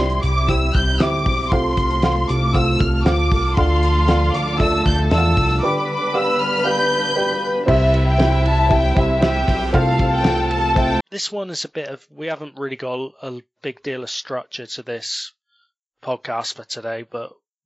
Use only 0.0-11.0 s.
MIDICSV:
0, 0, Header, 1, 7, 480
1, 0, Start_track
1, 0, Key_signature, 0, "major"
1, 0, Tempo, 513479
1, 1422, Time_signature, 4, 2, 24, 8
1, 10290, End_track
2, 0, Start_track
2, 0, Title_t, "Violin section"
2, 0, Program_c, 0, 48
2, 0, Note_on_c, 0, 84, 90
2, 216, Note_on_c, 0, 86, 93
2, 222, Note_off_c, 0, 84, 0
2, 442, Note_off_c, 0, 86, 0
2, 457, Note_on_c, 0, 88, 106
2, 699, Note_on_c, 0, 91, 96
2, 700, Note_off_c, 0, 88, 0
2, 934, Note_on_c, 0, 86, 92
2, 941, Note_off_c, 0, 91, 0
2, 1407, Note_on_c, 0, 84, 90
2, 1418, Note_off_c, 0, 86, 0
2, 2129, Note_on_c, 0, 86, 90
2, 2134, Note_off_c, 0, 84, 0
2, 2373, Note_on_c, 0, 88, 102
2, 2375, Note_off_c, 0, 86, 0
2, 2609, Note_on_c, 0, 89, 89
2, 2617, Note_off_c, 0, 88, 0
2, 2851, Note_on_c, 0, 86, 93
2, 2855, Note_off_c, 0, 89, 0
2, 3302, Note_off_c, 0, 86, 0
2, 3338, Note_on_c, 0, 84, 90
2, 4058, Note_on_c, 0, 86, 90
2, 4059, Note_off_c, 0, 84, 0
2, 4300, Note_off_c, 0, 86, 0
2, 4303, Note_on_c, 0, 88, 105
2, 4525, Note_off_c, 0, 88, 0
2, 4543, Note_on_c, 0, 91, 90
2, 4651, Note_off_c, 0, 91, 0
2, 4782, Note_on_c, 0, 88, 101
2, 5228, Note_off_c, 0, 88, 0
2, 5264, Note_on_c, 0, 86, 92
2, 5383, Note_off_c, 0, 86, 0
2, 5395, Note_on_c, 0, 86, 70
2, 5492, Note_off_c, 0, 86, 0
2, 5504, Note_on_c, 0, 86, 84
2, 5726, Note_off_c, 0, 86, 0
2, 5747, Note_on_c, 0, 88, 95
2, 5984, Note_off_c, 0, 88, 0
2, 5989, Note_on_c, 0, 89, 94
2, 6225, Note_off_c, 0, 89, 0
2, 6236, Note_on_c, 0, 91, 108
2, 6949, Note_off_c, 0, 91, 0
2, 7196, Note_on_c, 0, 76, 83
2, 7524, Note_off_c, 0, 76, 0
2, 7555, Note_on_c, 0, 79, 83
2, 7883, Note_off_c, 0, 79, 0
2, 7916, Note_on_c, 0, 81, 92
2, 8148, Note_off_c, 0, 81, 0
2, 8155, Note_on_c, 0, 79, 103
2, 8388, Note_off_c, 0, 79, 0
2, 8393, Note_on_c, 0, 76, 87
2, 8615, Note_off_c, 0, 76, 0
2, 8627, Note_on_c, 0, 76, 85
2, 8959, Note_off_c, 0, 76, 0
2, 9113, Note_on_c, 0, 77, 92
2, 9442, Note_off_c, 0, 77, 0
2, 9471, Note_on_c, 0, 79, 94
2, 9801, Note_off_c, 0, 79, 0
2, 9829, Note_on_c, 0, 81, 97
2, 10048, Note_off_c, 0, 81, 0
2, 10071, Note_on_c, 0, 79, 107
2, 10290, Note_off_c, 0, 79, 0
2, 10290, End_track
3, 0, Start_track
3, 0, Title_t, "Violin section"
3, 0, Program_c, 1, 48
3, 3343, Note_on_c, 1, 65, 76
3, 3347, Note_on_c, 1, 77, 82
3, 4283, Note_off_c, 1, 65, 0
3, 4285, Note_off_c, 1, 77, 0
3, 4292, Note_on_c, 1, 69, 76
3, 4296, Note_on_c, 1, 81, 85
3, 5237, Note_off_c, 1, 69, 0
3, 5239, Note_off_c, 1, 81, 0
3, 5261, Note_on_c, 1, 83, 90
3, 5263, Note_on_c, 1, 71, 83
3, 7144, Note_off_c, 1, 83, 0
3, 7145, Note_off_c, 1, 71, 0
3, 7184, Note_on_c, 1, 64, 78
3, 7189, Note_on_c, 1, 76, 86
3, 8593, Note_off_c, 1, 64, 0
3, 8596, Note_off_c, 1, 76, 0
3, 8616, Note_on_c, 1, 67, 74
3, 8619, Note_on_c, 1, 79, 92
3, 9089, Note_off_c, 1, 67, 0
3, 9090, Note_off_c, 1, 79, 0
3, 9099, Note_on_c, 1, 69, 86
3, 9103, Note_on_c, 1, 81, 91
3, 10290, Note_off_c, 1, 69, 0
3, 10290, Note_off_c, 1, 81, 0
3, 10290, End_track
4, 0, Start_track
4, 0, Title_t, "Upright piano"
4, 0, Program_c, 2, 0
4, 0, Control_c, 2, 64, 127
4, 0, Note_on_c, 2, 48, 60
4, 0, Note_on_c, 2, 64, 65
4, 0, Note_on_c, 2, 67, 62
4, 0, Note_on_c, 2, 72, 59
4, 0, Note_on_c, 2, 74, 71
4, 0, Note_on_c, 2, 76, 75
4, 183, Note_off_c, 2, 48, 0
4, 329, Note_off_c, 2, 64, 0
4, 332, Note_off_c, 2, 67, 0
4, 333, Note_off_c, 2, 72, 0
4, 336, Note_off_c, 2, 74, 0
4, 446, Note_on_c, 2, 64, 63
4, 449, Note_on_c, 2, 67, 61
4, 453, Note_on_c, 2, 72, 56
4, 459, Note_on_c, 2, 79, 66
4, 807, Note_off_c, 2, 64, 0
4, 809, Note_off_c, 2, 67, 0
4, 810, Note_off_c, 2, 72, 0
4, 813, Note_off_c, 2, 79, 0
4, 930, Note_on_c, 2, 64, 72
4, 937, Note_on_c, 2, 67, 65
4, 939, Note_on_c, 2, 72, 63
4, 946, Note_off_c, 2, 76, 0
4, 946, Note_on_c, 2, 76, 75
4, 1289, Note_off_c, 2, 64, 0
4, 1292, Note_off_c, 2, 67, 0
4, 1293, Note_off_c, 2, 72, 0
4, 1297, Note_off_c, 2, 76, 0
4, 1411, Note_on_c, 2, 65, 67
4, 1417, Note_on_c, 2, 69, 66
4, 1422, Note_on_c, 2, 48, 58
4, 1423, Note_on_c, 2, 72, 65
4, 1425, Note_on_c, 2, 77, 81
4, 1433, Control_c, 2, 64, 0
4, 1571, Control_c, 2, 64, 127
4, 1769, Note_off_c, 2, 65, 0
4, 1772, Note_off_c, 2, 69, 0
4, 1775, Note_off_c, 2, 72, 0
4, 1776, Note_off_c, 2, 77, 0
4, 1892, Note_on_c, 2, 65, 66
4, 1895, Note_on_c, 2, 69, 66
4, 1900, Note_on_c, 2, 72, 64
4, 1904, Note_on_c, 2, 77, 79
4, 2104, Note_off_c, 2, 48, 0
4, 2250, Note_off_c, 2, 65, 0
4, 2251, Note_off_c, 2, 69, 0
4, 2254, Note_off_c, 2, 72, 0
4, 2256, Note_off_c, 2, 77, 0
4, 2367, Note_on_c, 2, 65, 65
4, 2371, Note_on_c, 2, 69, 62
4, 2376, Note_on_c, 2, 72, 59
4, 2384, Note_on_c, 2, 77, 71
4, 2727, Note_off_c, 2, 65, 0
4, 2729, Note_off_c, 2, 69, 0
4, 2732, Note_off_c, 2, 72, 0
4, 2736, Note_off_c, 2, 77, 0
4, 2846, Note_on_c, 2, 65, 72
4, 2852, Note_on_c, 2, 69, 66
4, 2856, Note_on_c, 2, 72, 66
4, 2859, Note_on_c, 2, 77, 83
4, 3207, Note_off_c, 2, 65, 0
4, 3210, Note_off_c, 2, 69, 0
4, 3212, Note_off_c, 2, 72, 0
4, 3213, Note_off_c, 2, 77, 0
4, 3330, Note_on_c, 2, 65, 72
4, 3336, Note_on_c, 2, 69, 63
4, 3337, Note_on_c, 2, 50, 58
4, 3339, Note_on_c, 2, 74, 65
4, 3346, Note_on_c, 2, 77, 81
4, 3354, Control_c, 2, 64, 0
4, 3539, Control_c, 2, 64, 127
4, 3689, Note_off_c, 2, 65, 0
4, 3692, Note_off_c, 2, 69, 0
4, 3693, Note_off_c, 2, 74, 0
4, 3697, Note_off_c, 2, 77, 0
4, 3809, Note_on_c, 2, 65, 70
4, 3809, Note_on_c, 2, 69, 67
4, 3817, Note_on_c, 2, 74, 64
4, 3821, Note_on_c, 2, 77, 78
4, 4021, Note_off_c, 2, 50, 0
4, 4168, Note_off_c, 2, 65, 0
4, 4168, Note_off_c, 2, 69, 0
4, 4172, Note_off_c, 2, 74, 0
4, 4174, Note_off_c, 2, 77, 0
4, 4283, Note_on_c, 2, 65, 73
4, 4286, Note_on_c, 2, 69, 66
4, 4290, Note_on_c, 2, 74, 61
4, 4295, Note_on_c, 2, 76, 72
4, 4645, Note_off_c, 2, 65, 0
4, 4647, Note_off_c, 2, 69, 0
4, 4649, Note_off_c, 2, 74, 0
4, 4651, Note_off_c, 2, 76, 0
4, 4771, Note_on_c, 2, 65, 74
4, 4775, Note_on_c, 2, 69, 66
4, 4777, Note_on_c, 2, 74, 68
4, 4788, Note_on_c, 2, 76, 63
4, 4840, Note_on_c, 2, 77, 84
4, 4842, Note_off_c, 2, 76, 0
4, 5129, Note_off_c, 2, 65, 0
4, 5131, Note_off_c, 2, 69, 0
4, 5132, Note_off_c, 2, 74, 0
4, 5164, Note_off_c, 2, 77, 0
4, 5257, Note_on_c, 2, 67, 69
4, 5259, Note_on_c, 2, 50, 65
4, 5260, Note_on_c, 2, 71, 68
4, 5264, Note_on_c, 2, 74, 70
4, 5268, Note_on_c, 2, 79, 79
4, 5273, Control_c, 2, 64, 0
4, 5419, Control_c, 2, 64, 127
4, 5612, Note_off_c, 2, 67, 0
4, 5614, Note_off_c, 2, 71, 0
4, 5616, Note_off_c, 2, 74, 0
4, 5618, Note_off_c, 2, 79, 0
4, 5732, Note_on_c, 2, 67, 73
4, 5736, Note_on_c, 2, 71, 69
4, 5739, Note_on_c, 2, 74, 64
4, 5747, Note_on_c, 2, 77, 77
4, 5943, Note_off_c, 2, 50, 0
4, 6090, Note_off_c, 2, 67, 0
4, 6092, Note_off_c, 2, 71, 0
4, 6093, Note_off_c, 2, 74, 0
4, 6097, Note_off_c, 2, 77, 0
4, 6204, Note_on_c, 2, 67, 68
4, 6209, Note_on_c, 2, 71, 63
4, 6212, Note_on_c, 2, 74, 66
4, 6215, Note_on_c, 2, 77, 79
4, 6566, Note_off_c, 2, 67, 0
4, 6568, Note_off_c, 2, 71, 0
4, 6569, Note_off_c, 2, 74, 0
4, 6571, Note_off_c, 2, 77, 0
4, 6688, Note_on_c, 2, 67, 76
4, 6690, Note_on_c, 2, 71, 74
4, 6696, Note_on_c, 2, 74, 74
4, 6702, Note_on_c, 2, 79, 84
4, 7048, Note_off_c, 2, 67, 0
4, 7049, Note_off_c, 2, 71, 0
4, 7052, Note_off_c, 2, 74, 0
4, 7054, Note_off_c, 2, 79, 0
4, 7162, Note_on_c, 2, 60, 98
4, 7169, Note_on_c, 2, 48, 63
4, 7169, Note_on_c, 2, 67, 87
4, 7170, Note_on_c, 2, 64, 86
4, 7174, Note_on_c, 2, 72, 85
4, 7177, Note_on_c, 2, 76, 105
4, 7195, Control_c, 2, 64, 0
4, 7361, Control_c, 2, 64, 127
4, 7524, Note_off_c, 2, 60, 0
4, 7528, Note_off_c, 2, 67, 0
4, 7529, Note_off_c, 2, 64, 0
4, 7530, Note_off_c, 2, 72, 0
4, 7532, Note_off_c, 2, 76, 0
4, 7647, Note_on_c, 2, 60, 76
4, 7649, Note_on_c, 2, 64, 66
4, 7654, Note_on_c, 2, 67, 67
4, 7658, Note_on_c, 2, 72, 68
4, 7660, Note_on_c, 2, 76, 75
4, 7858, Note_off_c, 2, 48, 0
4, 8007, Note_off_c, 2, 60, 0
4, 8008, Note_off_c, 2, 64, 0
4, 8011, Note_off_c, 2, 67, 0
4, 8012, Note_off_c, 2, 72, 0
4, 8013, Note_off_c, 2, 76, 0
4, 8120, Note_on_c, 2, 60, 65
4, 8126, Note_on_c, 2, 64, 63
4, 8131, Note_on_c, 2, 72, 63
4, 8132, Note_on_c, 2, 67, 59
4, 8136, Note_on_c, 2, 76, 76
4, 8307, Note_off_c, 2, 60, 0
4, 8310, Note_off_c, 2, 64, 0
4, 8313, Note_off_c, 2, 67, 0
4, 8313, Note_off_c, 2, 72, 0
4, 8315, Note_off_c, 2, 76, 0
4, 8368, Note_on_c, 2, 60, 69
4, 8372, Note_on_c, 2, 64, 60
4, 8375, Note_on_c, 2, 67, 65
4, 8379, Note_on_c, 2, 72, 62
4, 8382, Note_on_c, 2, 76, 73
4, 8551, Note_off_c, 2, 60, 0
4, 8553, Note_off_c, 2, 64, 0
4, 8555, Note_off_c, 2, 67, 0
4, 8557, Note_off_c, 2, 72, 0
4, 8558, Note_off_c, 2, 76, 0
4, 8606, Note_on_c, 2, 60, 75
4, 8609, Note_on_c, 2, 64, 70
4, 8613, Note_on_c, 2, 67, 69
4, 8615, Note_on_c, 2, 72, 67
4, 8616, Note_on_c, 2, 76, 85
4, 8967, Note_off_c, 2, 60, 0
4, 8968, Note_off_c, 2, 64, 0
4, 8970, Note_off_c, 2, 67, 0
4, 8971, Note_off_c, 2, 72, 0
4, 8972, Note_off_c, 2, 76, 0
4, 9093, Note_on_c, 2, 60, 94
4, 9096, Note_on_c, 2, 48, 63
4, 9096, Note_on_c, 2, 65, 90
4, 9097, Note_on_c, 2, 69, 92
4, 9102, Note_on_c, 2, 72, 90
4, 9107, Note_on_c, 2, 77, 107
4, 9115, Control_c, 2, 64, 0
4, 9298, Control_c, 2, 64, 127
4, 9450, Note_off_c, 2, 60, 0
4, 9451, Note_off_c, 2, 65, 0
4, 9452, Note_off_c, 2, 69, 0
4, 9454, Note_off_c, 2, 72, 0
4, 9457, Note_off_c, 2, 77, 0
4, 9567, Note_on_c, 2, 60, 74
4, 9574, Note_on_c, 2, 65, 71
4, 9575, Note_on_c, 2, 69, 67
4, 9576, Note_on_c, 2, 72, 66
4, 9580, Note_on_c, 2, 77, 75
4, 9781, Note_off_c, 2, 48, 0
4, 9927, Note_off_c, 2, 60, 0
4, 9930, Note_off_c, 2, 65, 0
4, 9931, Note_off_c, 2, 69, 0
4, 9932, Note_off_c, 2, 72, 0
4, 9933, Note_off_c, 2, 77, 0
4, 10051, Note_on_c, 2, 60, 72
4, 10054, Note_on_c, 2, 65, 66
4, 10058, Note_on_c, 2, 69, 60
4, 10061, Note_on_c, 2, 72, 62
4, 10063, Note_on_c, 2, 76, 72
4, 10233, Note_off_c, 2, 60, 0
4, 10234, Note_off_c, 2, 65, 0
4, 10236, Note_off_c, 2, 69, 0
4, 10238, Note_off_c, 2, 72, 0
4, 10238, Note_off_c, 2, 76, 0
4, 10290, End_track
5, 0, Start_track
5, 0, Title_t, "String section"
5, 0, Program_c, 3, 48
5, 0, Note_on_c, 3, 55, 74
5, 0, Note_on_c, 3, 60, 68
5, 0, Note_on_c, 3, 64, 78
5, 1400, Note_off_c, 3, 64, 0
5, 1401, Note_off_c, 3, 55, 0
5, 1415, Note_on_c, 3, 57, 71
5, 1419, Note_on_c, 3, 69, 84
5, 3300, Note_off_c, 3, 60, 0
5, 3319, Note_off_c, 3, 57, 0
5, 3337, Note_on_c, 3, 50, 81
5, 3337, Note_on_c, 3, 57, 72
5, 3338, Note_on_c, 3, 62, 71
5, 3343, Note_on_c, 3, 53, 73
5, 5223, Note_off_c, 3, 69, 0
5, 5240, Note_off_c, 3, 50, 0
5, 5240, Note_off_c, 3, 57, 0
5, 5240, Note_off_c, 3, 62, 0
5, 5243, Note_off_c, 3, 53, 0
5, 5264, Note_on_c, 3, 59, 76
5, 5265, Note_on_c, 3, 50, 79
5, 5266, Note_on_c, 3, 55, 73
5, 5268, Note_on_c, 3, 62, 94
5, 7163, Note_off_c, 3, 59, 0
5, 7164, Note_off_c, 3, 50, 0
5, 7164, Note_off_c, 3, 55, 0
5, 7165, Note_off_c, 3, 62, 0
5, 7183, Note_on_c, 3, 64, 91
5, 7185, Note_on_c, 3, 60, 72
5, 7187, Note_on_c, 3, 55, 75
5, 9083, Note_off_c, 3, 64, 0
5, 9084, Note_off_c, 3, 55, 0
5, 9102, Note_on_c, 3, 69, 93
5, 9104, Note_on_c, 3, 57, 82
5, 10290, Note_off_c, 3, 57, 0
5, 10290, Note_off_c, 3, 60, 0
5, 10290, Note_off_c, 3, 69, 0
5, 10290, End_track
6, 0, Start_track
6, 0, Title_t, "Analog synth bass"
6, 0, Program_c, 4, 38
6, 0, Note_on_c, 4, 36, 98
6, 185, Note_off_c, 4, 36, 0
6, 220, Note_on_c, 4, 36, 101
6, 667, Note_off_c, 4, 36, 0
6, 699, Note_on_c, 4, 36, 90
6, 923, Note_off_c, 4, 36, 0
6, 943, Note_on_c, 4, 38, 89
6, 1166, Note_off_c, 4, 38, 0
6, 1176, Note_on_c, 4, 35, 90
6, 1402, Note_off_c, 4, 35, 0
6, 1420, Note_on_c, 4, 36, 103
6, 2104, Note_off_c, 4, 36, 0
6, 2144, Note_on_c, 4, 36, 99
6, 2589, Note_off_c, 4, 36, 0
6, 2620, Note_on_c, 4, 36, 92
6, 2844, Note_off_c, 4, 36, 0
6, 2859, Note_on_c, 4, 38, 85
6, 3083, Note_off_c, 4, 38, 0
6, 3099, Note_on_c, 4, 36, 99
6, 3323, Note_off_c, 4, 36, 0
6, 3341, Note_on_c, 4, 38, 115
6, 4025, Note_off_c, 4, 38, 0
6, 4056, Note_on_c, 4, 38, 96
6, 4505, Note_off_c, 4, 38, 0
6, 4541, Note_on_c, 4, 38, 100
6, 4764, Note_off_c, 4, 38, 0
6, 4781, Note_on_c, 4, 40, 101
6, 5004, Note_off_c, 4, 40, 0
6, 5021, Note_on_c, 4, 36, 83
6, 5244, Note_off_c, 4, 36, 0
6, 7182, Note_on_c, 4, 36, 108
6, 8344, Note_off_c, 4, 36, 0
6, 8381, Note_on_c, 4, 36, 97
6, 8828, Note_off_c, 4, 36, 0
6, 8863, Note_on_c, 4, 35, 90
6, 9085, Note_off_c, 4, 35, 0
6, 9103, Note_on_c, 4, 36, 105
6, 10264, Note_off_c, 4, 36, 0
6, 10290, End_track
7, 0, Start_track
7, 0, Title_t, "Drums"
7, 91, Note_on_c, 9, 42, 41
7, 185, Note_off_c, 9, 42, 0
7, 214, Note_on_c, 9, 42, 76
7, 307, Note_off_c, 9, 42, 0
7, 454, Note_on_c, 9, 36, 84
7, 458, Note_on_c, 9, 42, 73
7, 548, Note_off_c, 9, 36, 0
7, 551, Note_off_c, 9, 42, 0
7, 696, Note_on_c, 9, 42, 71
7, 698, Note_on_c, 9, 36, 86
7, 789, Note_off_c, 9, 42, 0
7, 792, Note_off_c, 9, 36, 0
7, 935, Note_on_c, 9, 42, 88
7, 938, Note_on_c, 9, 38, 100
7, 1028, Note_off_c, 9, 42, 0
7, 1032, Note_off_c, 9, 38, 0
7, 1177, Note_on_c, 9, 36, 88
7, 1180, Note_on_c, 9, 46, 72
7, 1270, Note_off_c, 9, 36, 0
7, 1273, Note_off_c, 9, 46, 0
7, 1418, Note_on_c, 9, 36, 97
7, 1418, Note_on_c, 9, 42, 80
7, 1512, Note_off_c, 9, 36, 0
7, 1512, Note_off_c, 9, 42, 0
7, 1656, Note_on_c, 9, 42, 68
7, 1658, Note_on_c, 9, 36, 80
7, 1749, Note_off_c, 9, 42, 0
7, 1751, Note_off_c, 9, 36, 0
7, 1781, Note_on_c, 9, 42, 42
7, 1874, Note_off_c, 9, 42, 0
7, 1892, Note_on_c, 9, 42, 80
7, 1899, Note_on_c, 9, 38, 96
7, 1986, Note_off_c, 9, 42, 0
7, 1992, Note_off_c, 9, 38, 0
7, 2140, Note_on_c, 9, 42, 80
7, 2234, Note_off_c, 9, 42, 0
7, 2378, Note_on_c, 9, 36, 86
7, 2385, Note_on_c, 9, 42, 74
7, 2471, Note_off_c, 9, 36, 0
7, 2478, Note_off_c, 9, 42, 0
7, 2620, Note_on_c, 9, 36, 92
7, 2621, Note_on_c, 9, 42, 72
7, 2714, Note_off_c, 9, 36, 0
7, 2714, Note_off_c, 9, 42, 0
7, 2858, Note_on_c, 9, 42, 88
7, 2861, Note_on_c, 9, 38, 107
7, 2951, Note_off_c, 9, 42, 0
7, 2955, Note_off_c, 9, 38, 0
7, 3099, Note_on_c, 9, 36, 85
7, 3103, Note_on_c, 9, 46, 75
7, 3193, Note_off_c, 9, 36, 0
7, 3197, Note_off_c, 9, 46, 0
7, 3341, Note_on_c, 9, 36, 104
7, 3341, Note_on_c, 9, 42, 80
7, 3434, Note_off_c, 9, 36, 0
7, 3434, Note_off_c, 9, 42, 0
7, 3579, Note_on_c, 9, 42, 69
7, 3673, Note_off_c, 9, 42, 0
7, 3813, Note_on_c, 9, 42, 82
7, 3820, Note_on_c, 9, 38, 103
7, 3907, Note_off_c, 9, 42, 0
7, 3913, Note_off_c, 9, 38, 0
7, 4061, Note_on_c, 9, 42, 80
7, 4154, Note_off_c, 9, 42, 0
7, 4300, Note_on_c, 9, 36, 90
7, 4304, Note_on_c, 9, 42, 72
7, 4393, Note_off_c, 9, 36, 0
7, 4397, Note_off_c, 9, 42, 0
7, 4540, Note_on_c, 9, 42, 76
7, 4542, Note_on_c, 9, 36, 99
7, 4633, Note_off_c, 9, 42, 0
7, 4636, Note_off_c, 9, 36, 0
7, 4779, Note_on_c, 9, 42, 87
7, 4782, Note_on_c, 9, 38, 114
7, 4872, Note_off_c, 9, 42, 0
7, 4875, Note_off_c, 9, 38, 0
7, 5021, Note_on_c, 9, 36, 92
7, 5021, Note_on_c, 9, 46, 73
7, 5114, Note_off_c, 9, 36, 0
7, 5115, Note_off_c, 9, 46, 0
7, 7181, Note_on_c, 9, 36, 102
7, 7183, Note_on_c, 9, 49, 92
7, 7275, Note_off_c, 9, 36, 0
7, 7277, Note_off_c, 9, 49, 0
7, 7421, Note_on_c, 9, 51, 57
7, 7514, Note_off_c, 9, 51, 0
7, 7659, Note_on_c, 9, 51, 73
7, 7666, Note_on_c, 9, 38, 104
7, 7753, Note_off_c, 9, 51, 0
7, 7759, Note_off_c, 9, 38, 0
7, 7904, Note_on_c, 9, 51, 63
7, 7997, Note_off_c, 9, 51, 0
7, 8140, Note_on_c, 9, 36, 97
7, 8146, Note_on_c, 9, 51, 57
7, 8233, Note_off_c, 9, 36, 0
7, 8239, Note_off_c, 9, 51, 0
7, 8381, Note_on_c, 9, 51, 58
7, 8382, Note_on_c, 9, 36, 98
7, 8474, Note_off_c, 9, 51, 0
7, 8476, Note_off_c, 9, 36, 0
7, 8622, Note_on_c, 9, 51, 80
7, 8625, Note_on_c, 9, 38, 107
7, 8715, Note_off_c, 9, 51, 0
7, 8718, Note_off_c, 9, 38, 0
7, 8862, Note_on_c, 9, 36, 85
7, 8868, Note_on_c, 9, 38, 34
7, 8871, Note_on_c, 9, 46, 80
7, 8871, Note_on_c, 9, 51, 67
7, 8955, Note_off_c, 9, 36, 0
7, 8962, Note_off_c, 9, 38, 0
7, 8964, Note_off_c, 9, 46, 0
7, 8964, Note_off_c, 9, 51, 0
7, 9103, Note_on_c, 9, 36, 102
7, 9103, Note_on_c, 9, 44, 57
7, 9104, Note_on_c, 9, 51, 72
7, 9196, Note_off_c, 9, 36, 0
7, 9197, Note_off_c, 9, 44, 0
7, 9197, Note_off_c, 9, 51, 0
7, 9341, Note_on_c, 9, 36, 77
7, 9342, Note_on_c, 9, 51, 60
7, 9435, Note_off_c, 9, 36, 0
7, 9435, Note_off_c, 9, 51, 0
7, 9574, Note_on_c, 9, 51, 77
7, 9580, Note_on_c, 9, 38, 116
7, 9668, Note_off_c, 9, 51, 0
7, 9674, Note_off_c, 9, 38, 0
7, 9823, Note_on_c, 9, 51, 64
7, 9916, Note_off_c, 9, 51, 0
7, 10061, Note_on_c, 9, 36, 95
7, 10068, Note_on_c, 9, 51, 62
7, 10155, Note_off_c, 9, 36, 0
7, 10162, Note_off_c, 9, 51, 0
7, 10290, End_track
0, 0, End_of_file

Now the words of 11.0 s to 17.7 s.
This one is a bit of, we haven't really got a big deal of structure to this podcast for today, but